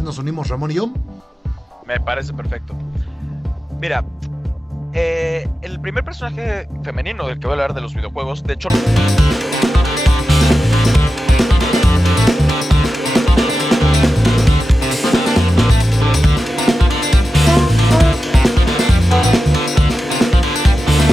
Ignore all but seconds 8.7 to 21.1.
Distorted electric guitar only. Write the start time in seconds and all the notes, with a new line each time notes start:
8.97 D3
9.18 D3
9.52 C3
9.75 F3
9.85 D3
9.97 D4
10.07 D3
10.29 D3
10.41 A3
10.73 D3
10.95 D3
11.29 C3
11.51 F3
11.61 D3
11.73 D4
11.83 D3
12.05 D3
12.17 A3
12.49 D3
12.71 D3
13.05 C3
13.27 F3
13.37 D3
13.49 D4
13.59 D3
13.81 D3
13.93 A3
14.25 D3
14.48 D3
14.82 C3
15.04 F3
15.14 D3
15.26 D4
15.36 D3
15.58 D3
15.70 A3
16.02 D3
16.24 D3
16.58 C3
16.81 F3
16.91 D3
17.03 D4
17.13 G3
17.35 D3
17.46 A3
17.79 D3
18.00 D3
18.34 C3
18.57 F3
18.67 D3
18.79 D4
18.89 G3
19.11 D3
19.23 A3
19.55 D3
19.77 D3
20.11 C3
20.33 F3
20.43 D3
20.55 D4
20.65 G3
20.87 D3
20.99 A3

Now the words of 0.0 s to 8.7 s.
nos unimos Ramón y yo? Me parece perfecto. Mira, eh, el primer personaje femenino del que voy a hablar de los videojuegos, de hecho